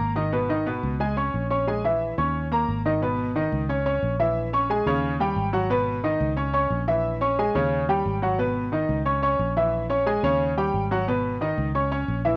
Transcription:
Already playing: A#3 A#4 A#5
0.00 G#1
0.16 D#3 D#4 D#5
0.32 B2 B3 B4
0.49 D#3 D#4 D#5
0.66 B2 B3 B4
0.83 C#2
1.00 G#3 G#4 G#5
1.17 C#4 C#5 C#6
1.34 A#1
1.50 C#4 C#5 C#6
1.67 G#3 G#4 G#5
1.84 E3 E4 E5
2.18 D#2 C#4 C#5 C#6
2.52 A#3 A#4 A#5
2.68 G#1
2.85 D#3 D#4 D#5
3.02 B2 B3 B4
3.35 D#3 D#4 D#5
3.52 C#2
3.69 C#4 C#5 C#6
3.86 C#4 C#5 C#6
4.02 A#1
4.19 E3 E4 E5
4.53 C#4 C#5 C#6
4.70 G#3 G#4 G#5
4.86 D#2 C#3 C#4 C#5
5.20 G3 G4 G5
5.36 G#1
5.53 F#3 F#4 F#5
5.70 B2 B3 B4
6.04 D#3 D#4 D#5
6.21 C#2
6.37 C#4 C#5 C#6
6.53 C#4 C#5 C#6
6.71 A#1
6.88 E3 E4 E5
7.21 C#4 C#5 C#6
7.39 G#3 G#4 G#5
7.55 D#2 C#3 C#4 C#5
7.89 G3 G4 G5
8.05 G#1
8.22 F#3 F#4 F#5
8.38 B2 B3 B4
8.72 D#3 D#4 D#5
8.89 C#2
9.05 C#4 C#5 C#6
9.22 C#4 C#5 C#6
9.39 A#1
9.57 E3 E4 E5
9.90 C#4 C#5 C#6
10.06 G#3 G#4 G#5
10.23 D#2 C#3 C#4 C#5
10.57 G3 G4 G5
10.74 G#1
10.91 F#3 F#4 F#5
11.08 B2 B3 B4
11.41 D#3 D#4 D#5
11.58 C#2
11.75 C#4 C#5 C#6
11.91 C#4 C#5 C#6
12.08 A#1
12.25 E3 E4 E5

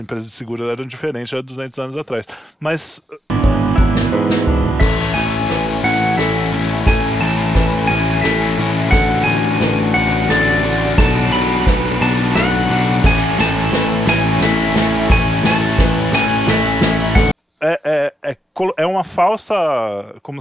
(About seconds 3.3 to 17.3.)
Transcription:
Already playing: E2 B2 E3 G#3 B3 D4 G#4 B4 E5 G#5
3.43 G#1 G#3 C#5, kick
3.76 G#1 D4 E4, kick
3.95 snare
4.12 G#2 B3 B4
4.30 snare
4.47 D4, floor tom
4.64 floor tom
4.80 A1 A2 E3 A3 C#4 E4 A4 E5 C#6, kick, snare, crash
5.14 A1 A2 E3 A3 C#4 E4 G#5, ride
5.50 A1 E3 B4, snare, ride
5.84 A1 A2 E3 A3 C#4 E4 F#5, ride
6.17 A1 A2 E3 A3 C#4 E4 A4 E5, snare, ride
6.52 A2 E3 A3 C#4 E4, ride
6.86 A1 A2 E3 A3 C#4 E4 A4 G#5, kick, snare, ride
7.20 A1 A2 E3 A3 C#4 E4 A5, ride
7.55 A1 E3 B4, kick, snare, ride
7.87 A1 A2 E3 A3 C#4 E4 G#5, ride
8.21 A1 A2 E3 A3 A4 E5, snare, ride
8.26 C#4 E4
8.58 A1 A2 E3 A3 C#4 E4, ride
8.91 A1 A2 D3 A3 D4 A4 F#5 C#6 D6, kick, snare, ride
8.95 F#4
9.24 A1 A2 G#5, ride
9.28 D3 A3 D4 F#4
9.59 A1 D3 B4, snare, ride
9.94 A1 A2 D3 A3 D4 F#4 F#5, ride
10.29 A1 A2 D3 A3 D4 F#4 A4 D5, snare, ride
10.63 A2 D3 A3 D4 F#4, ride
10.98 B1 B2 F#3 B3 D4 F#4 A4 A5 B5, kick, snare, ride
11.32 B1 B2 F#3 B3 D4 F#4 B5, ride
11.67 B1 F#3 B4, kick, snare, ride
12.00 B1 B2 F#3 B3 D4 F#4 A5, ride
12.35 B1 B2 F#3 B3 D4 F#4 A4 F#5, snare, ride
12.69 B1 B2 F#3 B3 D4 F#4, ride
13.02 A1 A2 E3 A3 C#4 E4 A4 E5 C#6 E6, kick, snare, crash
13.07 G#5
13.38 A1 A2 E3 A3 C#4 E4 A5, snare, ride
13.72 A1 E3 B4, snare, ride
14.06 A1 A2 E3 A3 C#4 E4 G#5, snare, ride
14.40 A1 A2 E3 A3 C#4 E4 A4 E5, snare, ride
14.76 A2 E3 A3 C#4 E4, snare, ride
15.09 A1 A2 E3 A3 C#4 E4 A4 G#5 F#6, kick, snare
15.43 A1 A2 E3 A3 C#4 E4 A5, snare
15.78 A1 E3 B4, kick, snare
16.12 A1 A2 E3 A3 C#4 E4 G#5, snare
16.47 A1 A2 E3 A3 C#4 E4 A4 E5, snare
16.81 A1 A2 E3 A3 C#4 E4, snare
17.14 A1 A2 D3 A3 D4 F#4 A4 F#5 D6, kick, snare

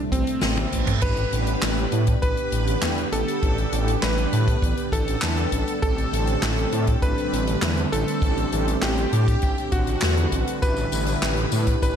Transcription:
Already playing: C3 G3 A3 C4 E4, reverse cymbal
0.12 A1 C4, kick, closed hi-hat
0.27 closed hi-hat
0.41 A1, snare, closed hi-hat, high tom
0.57 closed hi-hat, high tom
0.72 A1 A3 C4 B4, kick, closed hi-hat
0.87 closed hi-hat, mid tom
1.02 A1 D3 G3 B3 D4 G4 B4, kick, closed hi-hat, crash
1.17 closed hi-hat
1.32 A1, closed hi-hat
1.47 closed hi-hat
1.62 A1, snare, clap, closed hi-hat
1.78 closed hi-hat
1.92 A2, closed hi-hat
2.07 kick, closed hi-hat
2.22 A1 B4, kick, closed hi-hat
2.37 closed hi-hat
2.52 A1, closed hi-hat
2.67 closed hi-hat
2.82 E2 B3 D4 B4, snare, clap, closed hi-hat
2.98 closed hi-hat
3.12 A1 A4, closed hi-hat
3.28 closed hi-hat
3.42 A1 B3 D4 G4, kick, closed hi-hat
3.58 closed hi-hat
3.72 A1, closed hi-hat
3.88 closed hi-hat
4.02 A1 B4, snare, clap, closed hi-hat
4.18 closed hi-hat
4.33 A2, closed hi-hat
4.48 kick, closed hi-hat
4.62 A1, kick, closed hi-hat
4.77 closed hi-hat
4.92 A1 A4, kick, closed hi-hat
5.08 closed hi-hat
5.22 E2 B3 D4 B4, snare, clap, closed hi-hat
5.37 closed hi-hat
5.52 A1, kick, closed hi-hat
5.68 closed hi-hat
5.82 A1 G3 A3 C4 D4 G4 A4, kick, closed hi-hat
5.98 closed hi-hat
6.13 A1, closed hi-hat
6.27 closed hi-hat
6.42 A1, snare, clap, closed hi-hat
6.58 closed hi-hat
6.72 A2, closed hi-hat
6.87 kick, closed hi-hat
7.02 A1 B4, kick, closed hi-hat
7.18 closed hi-hat
7.32 A1, closed hi-hat
7.47 closed hi-hat
7.62 E2 C4 D4 B4, snare, clap, closed hi-hat
7.77 closed hi-hat
7.92 A1 A4, closed hi-hat
8.08 closed hi-hat
8.22 A1 C4 D4 G4, kick, closed hi-hat
8.38 closed hi-hat
8.53 A1, closed hi-hat
8.68 closed hi-hat
8.82 A1 G4, snare, clap, closed hi-hat
8.97 closed hi-hat
9.12 A2, closed hi-hat
9.28 kick, closed hi-hat
9.42 A1, kick, closed hi-hat
9.58 closed hi-hat
9.72 A1 F#4, kick, closed hi-hat
9.87 closed hi-hat
10.02 E2 C4 D4 B4, snare, clap, closed hi-hat
10.17 closed hi-hat
10.32 A1, kick, closed hi-hat
10.48 closed hi-hat
10.62 A1 G3 B3 D4 E4 G4 B4, kick, closed hi-hat, tambourine
10.77 closed hi-hat, tambourine
10.92 A1, closed hi-hat, tambourine
11.07 closed hi-hat, tambourine
11.22 A1, snare, clap, closed hi-hat, tambourine
11.37 closed hi-hat
11.52 A2, closed hi-hat, tambourine
11.67 kick, closed hi-hat, tambourine
11.82 A1 B4, kick, closed hi-hat, tambourine

